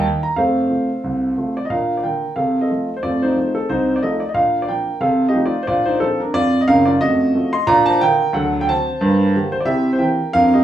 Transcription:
0.00 0.21 D#5 medium
0.00 0.23 G5 medium
0.05 0.23 D#3 soft
0.05 0.23 A#3 soft
0.05 0.23 A#4 medium
0.23 0.37 A#5 medium
0.36 0.65 F2 medium
0.36 0.56 A3 medium
0.36 1.52 A4 medium
0.36 1.52 C5 medium
0.36 1.55 F5 medium
0.69 0.88 C3 soft
0.69 0.88 A3 soft
0.69 0.88 F4 soft
1.04 1.32 C2 medium
1.37 1.55 C3 soft
1.37 1.56 A3 soft
1.37 1.56 F4 medium
1.57 1.63 D5 medium
1.65 1.71 D#5 medium
1.70 1.98 A#2 medium
1.70 1.90 D4 soft
1.70 1.95 A#4 medium
1.70 1.96 F5 medium
1.97 2.04 D5 medium
2.03 2.22 D3 soft
2.03 2.22 A#3 soft
2.03 2.22 F4 soft
2.03 2.35 A#4 medium
2.03 2.36 G5 medium
2.36 2.64 C3 medium
2.36 2.61 A4 medium
2.36 2.62 F5 medium
2.61 2.93 A4 medium
2.61 2.95 D#5 medium
2.70 2.88 F3 soft
2.70 2.88 A3 soft
2.70 2.88 F4 soft
2.97 3.03 C5 medium
3.03 3.31 F2 medium
3.03 3.22 A3 soft
3.03 3.21 F4 medium
3.03 3.22 D5 medium
3.22 3.36 D#4 medium
3.22 3.55 C5 medium
3.36 3.54 F3 soft
3.36 3.55 A3 soft
3.36 3.55 D#4 soft
3.55 3.68 C4 medium
3.55 3.69 A4 medium
3.69 3.97 C2 medium
3.69 3.94 D#4 medium
3.69 3.95 C5 medium
3.96 4.02 D5 medium
4.02 4.20 F3 soft
4.02 4.20 A3 soft
4.02 4.21 D#4 soft
4.02 4.21 A4 medium
4.02 4.22 D#5 medium
4.20 4.28 D5 medium
4.29 4.36 D#5 medium
4.34 4.63 A#2 medium
4.34 4.54 D4 soft
4.34 4.60 A#4 medium
4.34 4.61 F5 medium
4.62 4.69 D5 medium
4.68 4.86 F3 soft
4.68 4.87 A#3 soft
4.68 4.87 D4 soft
4.68 5.00 A#4 medium
4.68 5.02 G5 medium
5.00 5.29 C3 medium
5.00 5.26 A4 medium
5.00 5.28 F5 medium
5.29 5.44 G4 medium
5.29 5.45 D#5 medium
5.34 5.52 F3 soft
5.34 5.53 A3 soft
5.34 5.53 D#4 medium
5.46 5.61 F4 medium
5.46 5.62 D5 medium
5.63 5.69 C5 medium
5.67 5.96 A#2 medium
5.67 5.88 D4 medium
5.67 5.86 F4 medium
5.67 5.87 D5 medium
5.86 6.00 D#4 medium
5.86 6.00 C5 medium
6.00 6.19 F3 soft
6.00 6.20 A#3 soft
6.00 6.20 C4 medium
6.00 6.20 D4 soft
6.00 6.20 A4 medium
6.20 6.35 D4 medium
6.20 6.34 A#4 medium
6.33 6.62 F2 medium
6.33 6.59 F4 medium
6.33 6.61 D5 loud
6.61 6.68 D#5 medium
6.68 6.94 F#1 medium
6.68 6.94 F#2 medium
6.68 6.86 A#4 medium
6.68 6.87 F5 loud
6.85 7.00 F4 medium
6.85 7.00 D5 medium
7.00 7.29 F2 medium
7.00 7.20 A3 medium
7.00 7.34 F#4 medium
7.00 7.51 D#5 loud
7.34 7.53 F3 soft
7.34 7.53 A3 medium
7.34 7.54 F#4 soft
7.53 7.66 D#5 medium
7.53 7.67 C6 loud
7.67 7.96 A#2 loud
7.67 7.87 D4 medium
7.67 7.86 D5 loud
7.67 7.87 A#5 loud
7.86 8.00 C5 medium
7.86 8.00 A5 loud
8.01 8.20 D3 medium
8.01 8.20 A#3 medium
8.01 8.20 F4 medium
8.01 8.33 A#4 medium
8.01 8.34 G5 loud
8.33 8.62 D2 medium
8.33 8.53 F#3 medium
8.33 8.59 A4 medium
8.33 8.60 F#5 medium
8.61 8.68 G5 loud
8.68 8.86 D3 soft
8.68 8.87 C4 soft
8.68 8.87 F#4 medium
8.68 9.51 C5 medium
8.68 9.54 A5 loud
9.01 9.29 G2 loud
9.01 9.20 A#3 medium
9.35 9.53 D3 soft
9.35 9.54 A#3 soft
9.35 9.54 G4 medium
9.52 9.60 C5 medium
9.60 9.67 D5 medium
9.65 9.94 C3 medium
9.65 9.85 E4 medium
9.65 9.91 G4 medium
9.65 9.93 E5 loud
9.93 10.00 C5 medium
9.99 10.18 E3 soft
9.99 10.19 A#3 soft
9.99 10.18 G4 soft
9.99 10.31 A#4 medium
9.99 10.33 G5 medium
10.33 10.62 F2 loud
10.33 10.51 F3 medium
10.33 10.52 A#3 medium
10.33 10.53 D4 medium
10.33 10.52 A#4 medium
10.33 10.53 F5 loud
10.54 10.64 G4 medium
10.54 10.64 D#5 medium

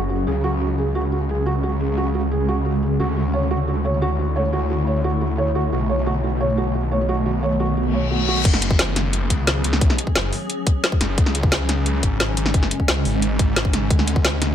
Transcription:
0.00 0.25 F#1 medium
0.00 0.24 F#3 medium
0.00 2.96 C#4 medium
0.00 0.24 G#4 loud
0.10 0.15 F#4 medium
0.27 2.98 C#2 medium
0.27 2.97 C#3 medium
0.27 2.97 G#3 medium
0.27 0.40 G#4 medium
0.44 0.49 F#4 loud
0.61 0.66 F#4 medium
0.78 0.91 G#4 medium
0.95 1.00 F#4 medium
1.12 1.17 F#4 medium
1.29 1.42 G#4 medium
1.46 1.51 F#4 medium
1.63 1.68 F#4 medium
1.80 1.93 G#4 medium
1.97 2.03 F#4 medium
2.14 2.20 F#4 medium
2.31 2.44 G#4 medium
2.48 2.54 F#4 loud
2.65 2.71 F#4 medium
2.83 2.96 G#4 medium
3.00 5.71 D2 medium
3.00 5.70 D3 medium
3.00 8.41 A3 medium
3.00 5.70 E4 medium
3.00 3.05 F#4 loud
3.17 3.22 F#4 medium
3.34 3.42 C#5 medium
3.51 3.56 F#4 loud
3.68 3.73 F#4 medium
3.85 3.94 C#5 medium
4.02 4.07 F#4 loud
4.19 4.24 F#4 medium
4.36 4.45 C#5 medium
4.53 4.58 F#4 medium
4.70 4.75 F#4 medium
4.87 4.96 C#5 medium
5.04 5.09 F#4 medium
5.21 5.26 F#4 medium
5.38 5.47 C#5 medium
5.55 5.60 F#4 medium
5.72 8.43 B1 medium
5.72 8.42 D#3 medium
5.72 8.42 B3 medium
5.72 5.78 F#4 medium
5.89 5.98 C#5 medium
6.06 6.12 F#4 loud
6.23 6.29 F#4 medium
6.41 6.49 C#5 medium
6.58 6.63 F#4 loud
6.75 6.80 F#4 medium
6.92 7.00 C#5 medium
7.09 7.14 F#4 loud
7.26 7.31 F#4 medium
7.43 7.51 C#5 medium
7.60 7.65 F#4 loud
7.77 7.82 F#4 medium
7.77 reverse cymbal medium
7.94 8.03 C#5 medium
8.11 8.24 F#4 medium
8.28 8.37 F#4 medium
8.45 9.29 F#1 medium
8.45 11.15 F#3 medium
8.45 13.86 C#4 medium
8.45 11.15 G#4 loud
8.45 kick loud
8.45 closed hi-hat medium
8.45 crash loud
8.54 snare medium
8.62 closed hi-hat loud
8.71 kick loud
8.79 snare loud
8.79 closed hi-hat medium
8.96 snare medium
8.96 closed hi-hat loud
9.13 closed hi-hat medium
9.30 9.63 C#2 loud
9.30 kick medium
9.30 closed hi-hat loud
9.47 snare loud
9.47 closed hi-hat medium
9.64 9.97 C#2 loud
9.64 closed hi-hat loud
9.73 snare medium
9.81 kick loud
9.81 closed hi-hat medium
9.90 snare medium
9.98 closed hi-hat loud
10.07 kick medium
10.15 10.31 F#1 loud
10.15 snare loud
10.15 closed hi-hat medium
10.33 open hi-hat medium
10.50 closed hi-hat medium
10.67 kick loud
10.67 closed hi-hat loud
10.84 snare loud
10.84 closed hi-hat medium
10.92 kick loud
11.01 11.16 F#1 loud
11.01 snare medium
11.01 closed hi-hat loud
11.18 12.02 C#2 loud
11.18 13.88 C#3 medium
11.18 13.88 G#3 medium
11.18 kick loud
11.18 closed hi-hat medium
11.26 snare soft
11.35 closed hi-hat medium
11.43 kick loud
11.52 snare loud
11.52 closed hi-hat medium
11.69 snare medium
11.69 closed hi-hat medium
11.86 closed hi-hat medium
12.03 12.36 G#1 loud
12.03 kick medium
12.03 closed hi-hat medium
12.20 snare loud
12.20 closed hi-hat medium
12.37 12.70 G#1 loud
12.37 closed hi-hat medium
12.46 snare medium
12.54 kick loud
12.54 closed hi-hat medium
12.63 snare soft
12.71 closed hi-hat medium
12.80 kick medium
12.88 13.04 C#2 loud
12.88 snare loud
12.88 closed hi-hat medium
13.05 13.38 G#1 loud
13.05 open hi-hat medium
13.22 closed hi-hat medium
13.39 13.89 G#1 loud
13.39 kick loud
13.39 closed hi-hat medium
13.56 snare loud
13.56 closed hi-hat medium
13.65 kick loud
13.73 snare medium
13.73 closed hi-hat medium
13.90 14.55 D2 medium
13.90 14.55 D3 medium
13.90 14.55 A3 medium
13.90 14.55 E4 loud
13.90 kick loud
13.90 closed hi-hat medium
13.99 snare soft
14.08 closed hi-hat medium
14.16 kick loud
14.25 snare loud
14.25 closed hi-hat medium
14.42 snare medium
14.42 closed hi-hat medium

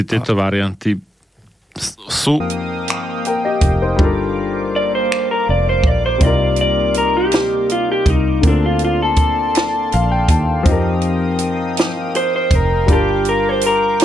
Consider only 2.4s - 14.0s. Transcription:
2.40 2.90 F2 medium
2.40 3.93 F3 medium
2.40 12.84 A#3 medium
2.40 3.94 C4 medium
2.40 2.86 D#4 medium
2.40 2.87 G4 medium
2.40 2.88 A#4 medium
2.40 3.97 F5 medium
2.40 6.17 G5 medium
2.40 3.97 D#6 medium
2.50 closed hi-hat medium
2.88 3.59 G2 loud
2.88 finger snap medium
2.88 closed hi-hat medium
3.25 3.44 A#4 medium
3.25 3.43 G5 medium
3.25 closed hi-hat medium
3.45 3.80 G4 medium
3.45 3.79 D#5 medium
3.61 4.00 F1 medium
3.61 kick medium
3.61 closed hi-hat medium
3.82 4.17 D#4 medium
3.82 4.16 C5 medium
3.96 5.43 G1 loud
3.96 6.16 G3 medium
3.96 6.17 D4 medium
3.96 6.18 F4 medium
3.96 8.39 F5 medium
3.96 8.39 D6 medium
3.96 kick loud
4.03 6.19 A4 medium
4.03 6.20 A#4 medium
4.76 4.92 D5 medium
4.95 5.31 C5 medium
5.12 finger snap medium
5.31 5.49 A#4 medium
5.49 5.85 F1 medium
5.49 5.68 D5 medium
5.69 5.87 C5 medium
5.84 6.18 A#1 medium
5.84 6.04 D5 medium
5.84 kick medium
6.06 6.23 C5 medium
6.18 7.34 C2 loud
6.18 8.38 C3 medium
6.18 8.39 G3 medium
6.18 8.41 D#4 medium
6.18 8.40 D5 medium
6.18 kick loud
6.18 closed hi-hat medium
6.23 8.40 D#4 medium
6.23 8.41 F4 medium
6.23 8.42 A#4 medium
6.23 6.60 D5 loud
6.56 closed hi-hat soft
6.61 6.97 D5 medium
6.94 7.15 A#4 medium
6.94 closed hi-hat medium
7.17 7.71 G4 medium
7.32 8.03 D2 medium
7.32 snare medium
7.32 closed hi-hat medium
7.69 7.90 F4 medium
7.69 closed hi-hat medium
7.92 8.09 G4 medium
8.06 8.40 C2 medium
8.06 8.46 D#4 medium
8.06 kick loud
8.06 closed hi-hat medium
8.41 9.88 D2 loud
8.41 10.60 D3 medium
8.41 10.62 A#3 medium
8.41 10.62 C4 medium
8.41 10.64 D5 medium
8.41 10.64 A5 medium
8.41 10.64 C6 medium
8.41 kick loud
8.41 closed hi-hat medium
8.47 8.64 D4 medium
8.47 10.63 F4 medium
8.47 10.64 A4 medium
8.66 8.81 F4 medium
8.79 closed hi-hat soft
8.85 9.00 F4 medium
9.02 10.82 A4 medium
9.16 kick medium
9.16 closed hi-hat medium
9.55 snare medium
9.55 closed hi-hat medium
9.92 10.26 A#1 medium
9.92 10.10 F5 medium
9.92 closed hi-hat medium
10.11 10.28 G5 medium
10.28 10.62 D#2 medium
10.28 10.64 A5 medium
10.28 kick medium
10.28 closed hi-hat medium
10.63 11.78 F2 loud
10.63 12.83 F3 medium
10.63 12.84 C4 medium
10.63 12.84 D#4 medium
10.63 14.04 F5 medium
10.63 14.04 G5 medium
10.63 12.86 D#6 medium
10.63 kick loud
10.63 closed hi-hat medium
10.69 12.85 G4 medium
10.69 12.87 A#4 medium
11.01 closed hi-hat soft
11.39 closed hi-hat medium
11.77 12.48 G2 loud
11.77 snare medium
11.77 closed hi-hat medium
12.15 12.34 C5 medium
12.15 closed hi-hat medium
12.36 12.55 C5 medium
12.51 12.89 F1 medium
12.51 kick medium
12.51 closed hi-hat medium
12.55 12.91 A#4 medium
12.86 14.04 G1 loud
12.86 14.04 G3 medium
12.86 14.04 D4 medium
12.86 14.04 F4 medium
12.86 14.04 A#4 medium
12.86 14.04 D6 medium
12.86 kick loud
12.86 closed hi-hat medium
12.92 13.28 G4 medium
12.92 14.04 A#4 medium
12.92 14.04 A5 medium
13.25 13.49 A#4 medium
13.25 closed hi-hat soft
13.49 13.65 C5 medium
13.61 closed hi-hat medium
13.66 14.02 A#4 medium
14.00 closed hi-hat medium

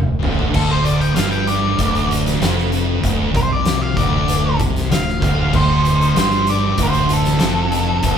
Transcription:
0.00 0.21 D1 medium
0.00 0.15 D2 medium
0.20 0.49 D2 loud
0.20 floor tom loud
0.24 0.52 D1 loud
0.24 0.53 D2 loud
0.39 floor tom medium
0.51 1.12 D1 loud
0.51 1.13 D2 loud
0.51 kick loud
0.51 crash loud
0.55 1.16 D2 loud
0.55 0.70 A4 loud
0.71 0.85 C5 medium
0.84 1.00 D5 medium
0.84 closed hi-hat medium
1.01 1.15 G5 loud
1.01 closed hi-hat medium
1.14 1.74 G1 medium
1.14 1.76 G2 loud
1.14 1.31 F5 loud
1.14 snare loud
1.14 closed hi-hat loud
1.31 1.46 G5 medium
1.31 closed hi-hat soft
1.47 2.08 D5 loud
1.47 closed hi-hat medium
1.77 2.37 D1 loud
1.77 2.39 D2 medium
1.77 kick loud
1.77 closed hi-hat loud
1.95 closed hi-hat medium
2.11 closed hi-hat medium
2.26 snare soft
2.26 closed hi-hat soft
2.39 3.00 F1 loud
2.39 3.00 F2 loud
2.39 snare loud
2.39 closed hi-hat loud
2.58 snare soft
2.72 closed hi-hat medium
3.01 3.33 D1 loud
3.01 3.32 D2 loud
3.01 kick loud
3.01 closed hi-hat medium
3.05 3.35 D2 loud
3.32 3.93 C2 medium
3.32 3.93 C3 loud
3.32 3.50 C5 medium
3.32 kick loud
3.32 closed hi-hat medium
3.37 3.97 C3 medium
3.53 3.82 D5 loud
3.65 snare loud
3.65 closed hi-hat loud
3.81 3.97 F5 loud
3.93 4.57 D2 loud
3.93 4.58 D5 loud
3.93 kick loud
3.93 closed hi-hat medium
3.97 4.56 D1 medium
3.97 4.60 D2 loud
4.28 closed hi-hat medium
4.58 4.89 C2 loud
4.58 4.88 C3 loud
4.58 kick loud
4.58 closed hi-hat medium
4.76 snare soft
4.76 closed hi-hat soft
4.89 5.20 D1 medium
4.89 5.15 D2 medium
4.89 5.52 F5 medium
4.89 snare loud
4.89 closed hi-hat loud
5.08 snare soft
5.20 5.52 D1 loud
5.20 5.49 D2 loud
5.20 kick loud
5.20 closed hi-hat medium
5.50 6.13 D2 loud
5.50 kick loud
5.50 crash loud
5.54 6.13 D1 loud
5.54 6.15 C5 medium
5.85 closed hi-hat medium
6.01 closed hi-hat medium
6.13 6.75 G1 loud
6.13 6.76 G2 loud
6.13 snare loud
6.13 closed hi-hat loud
6.18 6.48 C5 loud
6.32 closed hi-hat soft
6.47 6.79 D5 loud
6.47 closed hi-hat medium
6.77 7.37 D1 medium
6.77 7.41 D2 medium
6.77 kick loud
6.77 closed hi-hat loud
6.83 7.11 C5 medium
6.93 closed hi-hat medium
7.09 closed hi-hat medium
7.13 8.17 A4 loud
7.25 snare soft
7.25 closed hi-hat soft
7.40 8.01 F1 loud
7.40 8.02 F2 loud
7.40 snare loud
7.40 closed hi-hat medium
7.72 closed hi-hat medium
8.03 8.17 D1 medium
8.03 8.17 D2 loud
8.03 kick loud
8.03 closed hi-hat loud

